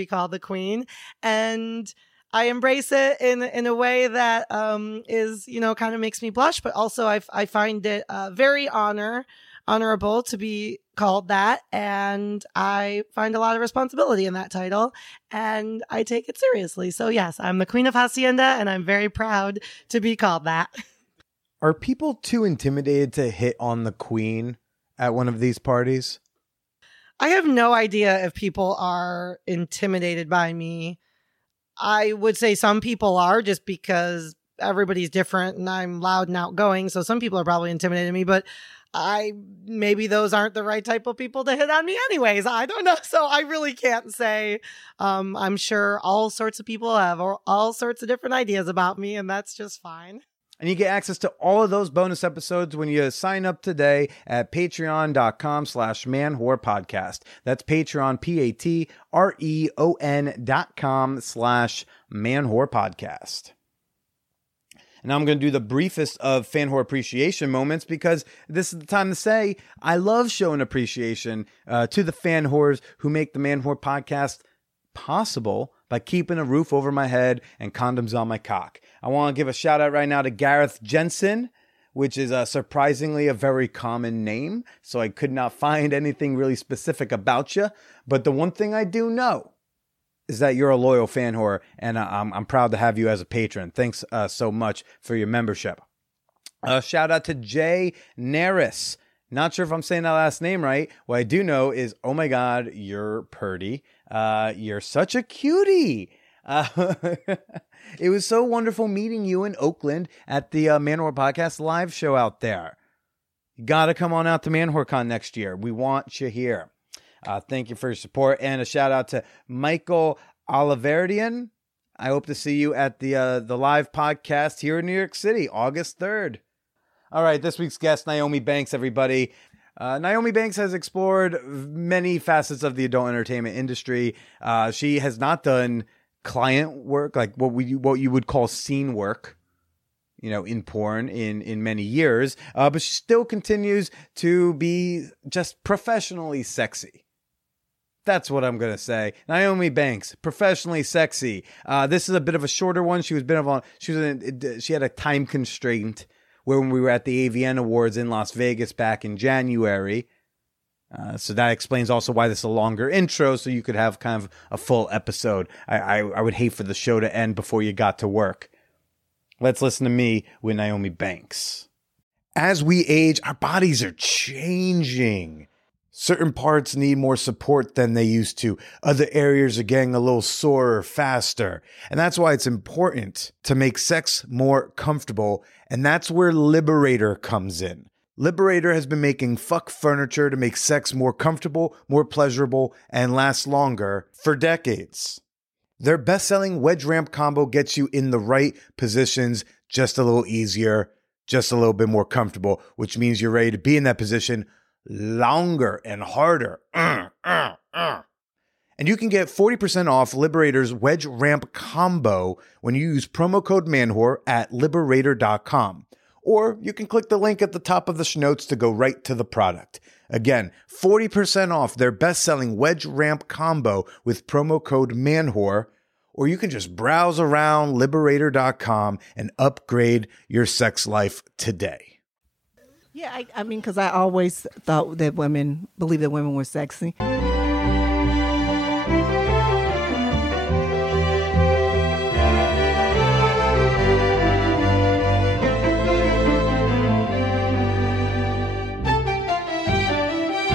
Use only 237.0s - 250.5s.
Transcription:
Already playing: double bass section A1, violin section C5
237.01 cello section C4, viola section A4 A5, violin section A5
237.22 double bass section B1, cello section D4, violin section B4 B5, viola section B4 G5
237.43 viola section D5 B5, violin section G5
237.63 double bass section B1, violin section G4 B5, viola section B4 G5
237.85 viola section D5 B5, violin section G5
238.04 double bass section B1, viola section B4 G5, violin section D5 B5
238.26 viola section D5 B5, violin section G5
238.47 double bass section B1, viola section B4 G5, violin section B5
238.68 viola section D5 B5, violin section G5
238.87 double bass section C2, cello section E4, viola section G4 E5, violin section C5 C6
239.08 cello section G4, viola section C5 G5, violin section G5
239.28 double bass section C2, viola section G4 E5, cello section A4, violin section E5 C6
239.49 cello section G4, viola section C5 G5, violin section G5
239.69 double bass section D2, cello section F4, violin section D5, viola section D5
239.89 cello section B3, viola section B4, violin section F5
240.10 double bass section D2, cello section D4, viola section D5, violin section D5
240.21 cello section D4
240.30 cello section F#4, viola section B4, violin section F5
240.50 double bass section E2, cello section G4, viola section G4 C5, violin section C5 G5
240.72 viola section G4 C5, violin section E5
240.91 double bass section E2, viola section G4 C5, violin section D5 G5
241.12 viola section G4 C5, violin section E5
241.32 double bass section E2, viola section G4 C5, violin section C5 G5
241.54 viola section G4 C5, violin section E5
241.73 double bass section E2, viola section G4 C5, violin section E5 G5
241.94 viola section G4 C5, violin section E5
242.13 double bass section D2, cello section F4, viola section B4 D5, violin section G5
242.34 viola section B4 D5, violin section G5
242.54 double bass section D2, cello section G4, viola section B4 D5, violin section G5
242.74 viola section B4 D5, violin section G5
242.94 double bass section C2, cello section A4, viola section C5 E5, violin section D5 G5
243.15 viola section C5 E5, violin section G5
243.36 double bass section C2, violin section C5 G5, viola section C5 E5
243.56 cello section G4, viola section C5 E5, violin section G5
243.77 double bass section G1, viola section B4 D5, violin section B4 F5
243.97 viola section B4 D5, violin section F5
244.17 double bass section G1, cello section E4, violin section G4 F5, viola section B4 D5
244.38 viola section B4 D5, violin section F5
244.58 double bass section G1, cello section D4, viola section B4 D5, violin section B4 F5
244.79 viola section B4 D5, violin section F5
245.00 double bass section G1, violin section B4 F5, viola section B4 D5
245.21 viola section B4 D5, violin section F5
245.42 double bass section A1, cello section C4, viola section A4 C5, violin section C5 E5
245.63 cello section E4
245.84 cello section F4
246.05 cello section E4
246.25 cello section D4
246.47 cello section C4
246.68 cello section B3, violin section E4 F5
246.89 cello section A3
247.11 double bass section G1, cello section C4, violin section G4 G5, viola section D5
247.54 cello section B3, viola section D5, violin section G5
248.85 double bass section C2, cello section C3, viola section A4, violin section A4 A5
249.07 viola section G4, violin section G4 G5
249.27 violin section F4 F5, viola section F4
249.47 violin section E4 E5, viola section E4
249.68 double bass section G1, cello section G2, viola section G4, violin section G4 G5
249.89 viola section D4, violin section D4 D5
250.10 viola section E4, violin section E4 E5
250.30 viola section G4, violin section G4 G5
250.50 double bass section C2, cello section C3, viola section F4, violin section F4

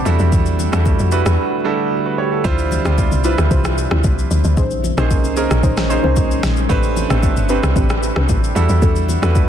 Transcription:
Already playing: grand piano A5 D6
0.05 log drum bass E2, ambient pad D3 G3 A3 F#4, grand piano G3 D4 E4 F#4 A4, shaker
0.19 log drum bass E2, shaker
0.32 log drum bass E2, kick, low conga, shaker
0.46 shaker
0.59 high bongo, low conga, shaker
0.72 log drum bass E2, grand piano G3 D4 E4 F#4 A4, cross-stick, low bongo, shaker
0.85 kick, high bongo, shaker
0.99 log drum bass F2, shaker
1.11 grand piano G3 D4 E4 F#4 B4, shaker
1.26 log drum bass E2, cross-stick, high bongo, shaker
1.64 grand piano G3 D4 E4 F#4 A4
2.06 grand piano F#4 B4
2.18 grand piano G4 C#5
2.32 grand piano E4 A4
2.44 log drum bass D2, ambient pad C3 F3 E5, grand piano G3 D4 E4 F4 C5, synth stab E4 F4 G4 C5, kick, low conga, shaker
2.58 shaker
2.71 high bongo, low conga, shaker
2.85 log drum bass D2, grand piano G3 D4 E4 F4 D5, synth stab E4 F4 G4 C5, cross-stick, low bongo, shaker
2.98 kick, high bongo, shaker
3.12 log drum bass C2, low bongo, shaker
3.24 grand piano G3 D4 E4 F4 B4, synth stab E4 F4 G4 C5, shaker
3.38 log drum bass D2, cross-stick, high bongo, shaker
3.51 log drum bass C2, synth stab E4 F4 G4 C5, kick, low conga, shaker
3.64 cross-stick, shaker
3.78 shaker
3.91 log drum bass D2, synth stab E4 F4 G4 C5, cross-stick, low bongo
4.04 log drum bass C2, kick, high bongo, shaker
4.19 shaker
4.31 log drum bass D2, shaker
4.44 log drum bass D2, shaker
4.57 log drum bass A#1, ambient pad G#3 C#4 D#4 C5, synth stab C#4 D#4 G#4 C5, kick, low conga, shaker
4.71 shaker
4.84 high bongo, low conga, shaker
4.97 log drum bass A#1, grand piano A#3 C#4 D#4 G#4 C5, synth stab C#4 D#4 G#4 C5, cross-stick, low bongo, shaker
5.10 kick, high bongo, shaker
5.24 log drum bass C2, low bongo, shaker
5.36 grand piano A#3 C#4 D#4 G#4 A#4, synth stab C#4 D#4 G#4 C5, shaker
5.51 log drum bass A#1, cross-stick, high bongo, shaker
5.63 log drum bass A#1, synth stab C#4 D#4 G#4 C5, kick, low conga, shaker
5.77 cross-stick, snare, shaker
5.89 grand piano A#3 C#4 D#4 G#4 C5, shaker
6.03 log drum bass C2, synth stab C#4 D#4 G#4 C5, low bongo
6.16 kick, high bongo, shaker
6.31 shaker
6.43 log drum bass A#1, cross-stick, snare, shaker
6.56 shaker
6.69 log drum bass A1, ambient pad C3 G3 D4 B4, grand piano A3 C4 D4 G4 B4, synth stab C4 D4 G4 B4, kick, low conga, shaker
6.83 shaker
6.96 high bongo, low conga, shaker
7.10 log drum bass A1, grand piano A3 C4 D4 G4 A4, synth stab C4 D4 G4 B4, cross-stick, low bongo, shaker
7.23 kick, high bongo, shaker
7.37 log drum bass G1, low bongo, shaker
7.49 grand piano A3 C4 D4 G4 B4, synth stab C4 D4 G4 B4, shaker
7.63 log drum bass C2, cross-stick, high bongo, shaker
7.76 log drum bass A1, synth stab C4 D4 G4 B4, kick, low conga, shaker
7.89 cross-stick, shaker
8.03 shaker
8.16 log drum bass C2, synth stab C4 D4 G4 B4, cross-stick, low bongo
8.29 log drum bass A1, kick, high bongo, shaker
8.44 shaker
8.55 log drum bass E2, ambient pad D3 A3 F#5, grand piano G3 D4 E4 F#4 A4, shaker
8.69 log drum bass E2, shaker
8.82 log drum bass E2, synth stab D4 F#4 G4 A4, kick, low conga, shaker
8.96 shaker
9.09 high bongo, low conga, shaker
9.22 log drum bass E2, grand piano G3 D4 E4 F#4 B4, synth stab D4 F#4 G4 A4, cross-stick, low bongo, shaker
9.35 kick, high bongo, shaker

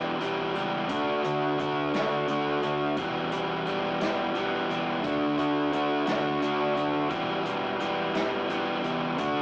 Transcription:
Already playing: fingered electric bass E1, overdriven electric guitar E3 G3 B3 G4
0.19 fingered electric bass B1, overdriven electric guitar E3 G3 B3 G4, closed hi-hat
0.54 fingered electric bass C#2, overdriven electric guitar E3 G3 B3 G4, closed hi-hat
0.89 fingered electric bass D2, overdriven electric guitar D3 A3 D4 F#4, kick, closed hi-hat
1.23 fingered electric bass D3, overdriven electric guitar A3 D4 F#4, closed hi-hat
1.58 fingered electric bass D2, overdriven electric guitar D3 A3 D4 F#4, kick, closed hi-hat
1.94 fingered electric bass D2, overdriven electric guitar A3 D4 F#4, snare, closed hi-hat
2.28 fingered electric bass D2, overdriven electric guitar D3 A3 D4 F#4, closed hi-hat
2.62 fingered electric bass D2, overdriven electric guitar A3 D4 F#4, closed hi-hat
2.97 fingered electric bass E1, overdriven electric guitar E2 B2 E3 G3 B3 G4, kick, closed hi-hat
3.31 fingered electric bass E1, overdriven electric guitar E3 G3 B3 G4, closed hi-hat
3.65 fingered electric bass E1, overdriven electric guitar E3 G3 B3 G4, closed hi-hat
4.00 fingered electric bass E1, overdriven electric guitar E3 G3 B3 G4, snare, closed hi-hat
4.35 fingered electric bass B1, overdriven electric guitar E3 G3 B3 G4, closed hi-hat
4.69 fingered electric bass E1, overdriven electric guitar E3 G3 B3 G4, closed hi-hat
5.03 fingered electric bass D2, overdriven electric guitar D3 A3 D4 F#4, kick, closed hi-hat
5.38 fingered electric bass D3, overdriven electric guitar A3 D4 F#4, closed hi-hat
5.72 fingered electric bass D2, overdriven electric guitar D3 A3 D4 F#4, closed hi-hat
6.06 fingered electric bass D2, overdriven electric guitar A3 D4 F#4, snare, closed hi-hat
6.40 fingered electric bass D2, overdriven electric guitar D3 A3 D4 F#4, closed hi-hat
6.74 fingered electric bass F#2, overdriven electric guitar D3 A3 D4 F#4, closed hi-hat
7.09 fingered electric bass E1, overdriven electric guitar E2 B2 E3 G3 B3 G4, kick, closed hi-hat
7.43 fingered electric bass E1, overdriven electric guitar E3 G3 B3 G4, closed hi-hat
7.78 fingered electric bass E1, overdriven electric guitar E3 G3 B3 G4, closed hi-hat
8.14 fingered electric bass E1, overdriven electric guitar E3 G3 B3 G4, snare, closed hi-hat
8.48 fingered electric bass B1, overdriven electric guitar E3 G3 B3 G4, closed hi-hat
8.83 fingered electric bass C2, overdriven electric guitar E3 G3 B3 G4, closed hi-hat
9.17 fingered electric bass D2, overdriven electric guitar D3 A3 D4 F#4, kick, closed hi-hat

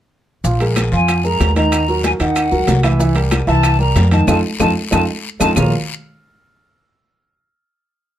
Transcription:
0.44 upright bass A#1, upright piano F3 F4 F5, high bongo, high conga, long guiro, maracas
0.60 upright piano G#3 G#4 A#4, high conga, high timbale, maracas
0.76 high bongo, high conga, high timbale, low timbale, short guiro, claves, maracas
0.91 upright bass F2, upright piano F3 F4 F5, flute G#5, high bongo, short guiro, maracas
1.08 high bongo, high conga, high timbale, long guiro, claves, maracas
1.24 upright piano G#3 G#4 A#4, flute A#5, high bongo, high conga, maracas
1.40 upright bass D#2, high bongo, low bongo, high conga, high timbale, low timbale, short guiro, maracas
1.56 upright piano D#3 D#4 D#5, flute A#5, high bongo, high conga, high timbale, short guiro, maracas
1.72 high bongo, high timbale, long guiro, claves, maracas
1.88 upright piano F#3 F#4 A#4, high conga, maracas
2.04 flute G#5, high bongo, high conga, high timbale, low timbale, short guiro, maracas
2.20 upright bass D#2, upright piano D#3 D#4 D#5, flute F#5, high bongo, high conga, high timbale, short guiro, maracas
2.36 high bongo, high conga, high timbale, long guiro, claves, maracas
2.51 upright bass C#2, upright piano F#3 F#4 A#4, high bongo, high conga, maracas
2.67 upright bass C2, high bongo, low bongo, high conga, high timbale, low timbale, short guiro, maracas
2.83 upright piano E3 E4 E5, high bongo, high conga, high timbale, short guiro, claves, maracas
2.99 upright piano E3 E4 E5, high bongo, high conga, long guiro, maracas
3.15 upright piano G3 G4 A#4, high conga, high timbale, maracas
3.31 high bongo, high conga, high timbale, low timbale, short guiro, claves, maracas
3.47 upright bass C2, upright piano E3 E4 E5, flute A5, high bongo, short guiro, maracas
3.63 high bongo, high conga, high timbale, long guiro, claves, maracas
3.79 upright piano G3 G4 A#4, flute A#5, high bongo, high conga, maracas
3.95 upright bass F2, high bongo, low bongo, high conga, high timbale, low timbale, short guiro, maracas
4.11 upright piano D#3 D#4 D#5, flute A5, high bongo, high conga, high timbale, short guiro, maracas
4.27 upright bass F2, upright piano D#4 F4 A4, flute A5, low bongo, high conga, high timbale, long guiro, claves, maracas
4.60 upright bass F2, upright piano D#4 F4 A4, flute A5, low bongo, high conga, high timbale, long guiro, claves, maracas
4.91 upright bass F2, upright piano D#4 F4 A4, flute A5, low bongo, high conga, high timbale, long guiro, claves, maracas
5.40 upright bass F2, upright piano D#4 F4 A4, flute A5, low bongo, high conga, high timbale, long guiro, claves, maracas
5.55 upright bass A#1, upright piano A#3 F4 G#4 A#4 C#5 F5, flute A#5, low bongo, low conga, low timbale, long guiro, claves, maracas

